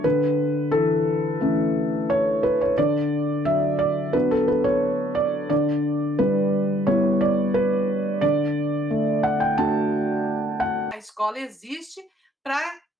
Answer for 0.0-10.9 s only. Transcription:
X:1
M:4/4
L:1/16
Q:1/4=88
K:D
V:1 name="Felt piano"
B4 A8 c2 B c | d4 e2 d2 B A B c3 d2 | d4 B4 c2 d2 B4 | d6 f g a6 f2 |]
V:2 name="Felt piano" clef=bass
D,4 E,4 [E,A,C]8 | D,4 F,4 [F,B,D]8 | D,4 G,4 [G,B,E]8 | D,4 A,4 [A,DF]8 |]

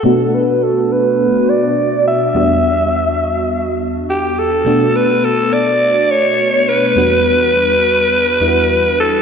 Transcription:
X:1
M:4/4
L:1/8
Q:"Swing 16ths" 1/4=104
K:Bm
V:1 name="Alto saxophone"
A B A B2 d2 e- | e4- e z G A- | A B A d2 c2 B- | B6- B A |]
V:2 name="FM electric piano"
[B,,A,B,DF]8 | [E,,G,B,DF]8 | [B,,A,B,DF]8 | [E,,G,B,DF]4- [E,,G,B,DF] [E,,G,B,DEF]3 |]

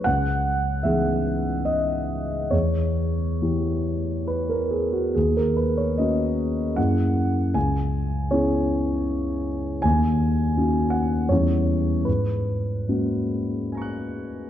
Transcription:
X:1
M:3/4
L:1/16
Q:1/4=75
K:C#dor
V:1 name="Grand piano"
f4 e4 d4 | c8 B A G F | G A B c d4 f4 | g4 c6 z2 |
g6 f2 c4 | B8 [gac'f']4 |]
V:2 name="Grand piano"
C,,4 [E,B,DG]8 | E,,4 [E,B,E=G]8 | D,,4 [A,CF]4 [F,,A,CEG]4 | C,,4 [B,CEG]8 |
D,,4 [A,CDF]4 [E,,=G,B,CE]4 | G,,4 [G,A,CF]8 |]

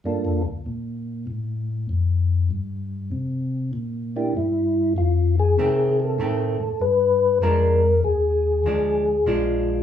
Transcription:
X:1
M:4/4
L:1/8
Q:"Swing" 1/4=98
K:Fmix
V:1 name="Tonewheel organ"
[B,DFA] z6 z | z4 z [B,D=EG] E2 | F _A2 =A3 =B2 | B2 _A4 F2 |]
V:2 name="Hollow-body jazz guitar" clef=bass
z8 | z8 | z2 [E,A,C]2 [E,A,C] z3 | [F,_A,D] z3 [F,A,D] z [F,A,D]2 |]
V:3 name="Tonewheel organ" clef=bass
(3G,, F,, D,, B,,2 A,,2 F,,2 | G,,2 C,2 B,,2 G,,2 | F,,2 C,2 A,, A,, G,,2 | F,,2 E,,2 D,,2 B,,,2 |]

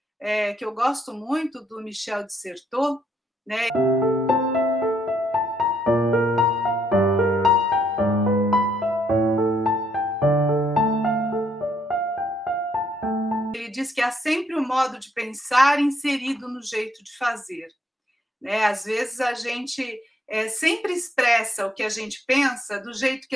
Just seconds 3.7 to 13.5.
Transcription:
X:1
M:3/4
L:1/16
Q:1/4=55
K:Dm
V:1 name="Grand piano"
e A a e A e a b d B b f | d B b g d =B =b e ^c A a g | d A a f A d f g f a g a |]
V:2 name="Grand piano" clef=bass
C,2 C2 z4 B,,2 z2 | G,,2 z2 ^G,,2 z2 A,,2 z2 | D,2 A,2 z6 A,2 |]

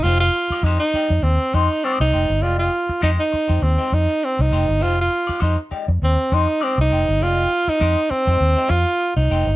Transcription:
X:1
M:4/4
L:1/16
Q:"Swing 16ths" 1/4=100
K:Fdor
V:1 name="Clean electric guitar"
[A,EGc] z2 [A,EGd] [A,EGc] z [A,EGd] z3 [A,EGc] z [A,EGd] z [A,EGc] z | [A,EGd]2 z2 [A,EGc] z2 [A,EGc] z [A,EGc] z4 [A,EGc] z | [A,EGc] z2 [A,EGd] [A,EGc] z [A,EGd] z3 [A,EGc] z [A,EGd] z [A,EGc] z | [A,EGd]2 z2 [A,EGc] z2 [A,EGc] z [A,EGc] z4 [A,EGc] z |]
V:2 name="Tenor saxophone"
F F3 E E3 C2 E2 C E3 | F F3 E E3 C2 E2 C E3 | F F3 E z3 C2 E2 C E3 | F3 E3 C4 F3 E3 |]
V:3 name="Fingered electric bass" clef=bass
F,,,2 z2 F,, z2 F,, E,, z F,, z2 C,, F,,, G,,, | F,,,2 z2 F,, z2 F,, E,, z F,, z2 C,, F,,, G,,, | F,,,2 z2 F,, z2 F,, E,, z F,, z2 C,, F,,, G,,, | F,,,2 z2 F,, z2 F,, E,, z F,, z2 C,, F,,, G,,, |]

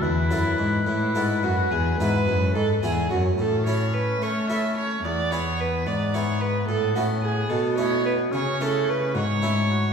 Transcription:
X:1
M:12/8
L:1/8
Q:3/8=72
K:A
V:1 name="Violin"
E3 E2 F G B2 A G F | A c B c e c d c B d c B | A F G A c B c A B c3 |]
V:2 name="Oboe"
B8- B3 z | C6 B,3 B,3- | B,6 C3 F E F |]
V:3 name="Harpsichord"
z [B,EA]3 [B,EA]2 z [B,EG]3 [B,EG]2 | z [CEA]3 [CEA]2 z [B,EG]3 [B,EG]2 | z [A,CE]3 [A,CE]2 z [A,CE]3 [A,CE]2 |]
V:4 name="Harpsichord" clef=bass
E,, F,, G,, A,, G,, F,, E,, G,, F,, G,, E,, F,, | A,,3 A,3 E,,3 G,,3 | A,,3 B,,3 C,3 G,,3 |]
V:5 name="Cello" clef=bass
E,, F,, G,, A,, G,, F,, E,, G,, F,, G,, E,, F,, | A,,3 A,3 E,,3 G,,3 | A,,3 B,,3 C,3 G,,3 |]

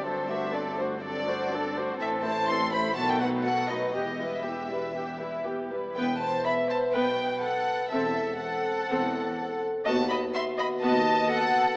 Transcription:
X:1
M:4/4
L:1/16
Q:1/4=123
K:Dmix
V:1 name="Violin section"
c2 e2 d2 c2 d6 z2 | [K:Em] e2 a2 c'2 b2 a g f2 f2 ^d2 | ^d4 e8 z4 | g2 a2 b2 a2 g4 f4 |
e4 f8- f2 z2 | a2 b2 c'2 b2 a4 f4 |]
V:2 name="Violin section"
[DA]2 [Fc]2 [DA]2 [Fc]2 [DA]2 [Fc]2 [DA]2 [Fc]2 | [K:Em] [CA]2 [Ec]2 [CA]2 [Ec]2 [FA]2 [^DB]2 [FA]2 [DB]2 | G2 [EB]2 G2 [EB]2 G2 [EB]2 G2 [EB]2 | B2 c2 e2 c2 B4 A4 |
A4 A8- A2 z2 | ^d2 d2 e2 d2 d4 A4 |]
V:3 name="French horn section"
z16 | [K:Em] z16 | z16 | [B,B]16 |
[CA]16 | [B,F]16 |]
V:4 name="Viola section"
[F,C]2 [A,D]2 [F,C]2 [A,D]2 [F,C]2 [A,D]2 [F,C]2 [A,D]2 | [K:Em] [E,C]2 A,2 [E,C]2 A,2 [^D,B,]2 [F,A,]2 [D,B,]2 [F,A,]2 | [E,B,]2 G,2 [E,B,]2 G,2 [E,B,]2 G,2 [E,B,]2 G,2 | [B,B]2 z6 [B,B]2 z6 |
[CA]2 z6 [CA]2 z6 | [B,F]2 z6 [B,F]2 z6 |]
V:5 name="Cello section" clef=bass
G,,16 | [K:Em] A,,8 B,,8 | E,,12- E,,2 z2 | E,,4 z4 B,,4 z4 |
E,,4 z4 E,,4 z4 | ^D,,4 z4 D,,4 z4 |]
V:6 name="Double bass section" clef=bass
G,,,16 | [K:Em] A,,,8 B,,,8 | E,,,12- E,,,2 z2 | E,,,4 z4 B,,,4 z4 |
E,,,4 z4 E,,,4 z4 | ^D,,4 z4 D,,4 z4 |]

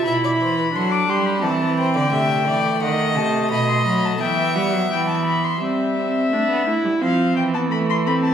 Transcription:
X:1
M:4/4
L:1/16
Q:1/4=86
K:Ephr
V:1 name="Violin"
b4 c' d' c' b a2 g6 | ^f2 a2 b c' b a g2 f2 g a b c' | [K:C] e8 f2 g a b c' b a |]
V:2 name="Violin"
e d c B A2 G2 A B c d e2 d2 | ^d4 d4 e8 | [K:C] z16 |]
V:3 name="Viola"
E4 D4 C4 A,4- | A,8 B,8 | [K:C] C2 C2 D2 E2 C3 B, A,2 C2 |]
V:4 name="Cello" clef=bass
B,,2 E,2 ^F,2 G,2 E,3 D, C,2 E,2 | ^D,2 C,2 B,,2 ^F,2 E,2 G, F, E,4 | [K:C] G,4 A, B, A, G, F,2 E,6 |]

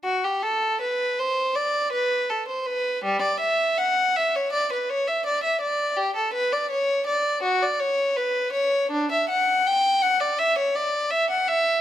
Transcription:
X:1
M:4/4
L:1/16
Q:1/4=82
K:D
V:1 name="Violin"
F G A2 B2 =c2 d2 B2 A c B2 | G, d e2 f2 e c d B c e d e d2 | G A B d c2 d2 F d c2 B2 c2 | D e f2 g2 f d e c d2 e f e2 |]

